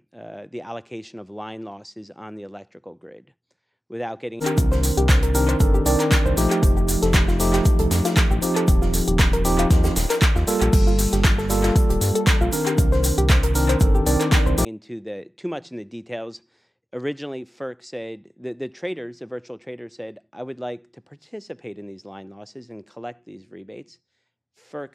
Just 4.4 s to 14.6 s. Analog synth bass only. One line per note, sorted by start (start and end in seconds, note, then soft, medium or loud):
4.58 4.92 C2 loud
4.97 5.56 C2 medium
5.60 5.80 G1 medium
5.86 5.96 C2 loud
6.26 6.34 C2 loud
6.37 6.48 A#1 medium
6.63 6.97 F1 loud
7.03 7.61 F1 medium
7.79 7.88 C2 medium
7.91 8.02 F2 medium
8.31 8.39 A1 loud
8.68 9.02 D#1 loud
9.08 9.66 D#1 medium
9.71 9.90 D#2 medium
9.96 10.07 D#1 loud
10.36 10.45 D#2 loud
10.61 10.70 A#1 medium
10.73 11.07 G1 loud
11.13 11.71 G1 medium
11.90 11.98 D1 medium
12.01 12.12 G2 medium
12.41 12.50 A#1 loud
12.78 13.12 C2 loud
13.18 13.76 C2 medium
13.81 14.01 G1 medium
14.06 14.17 C2 loud
14.46 14.55 C2 loud
14.58 14.65 A#1 medium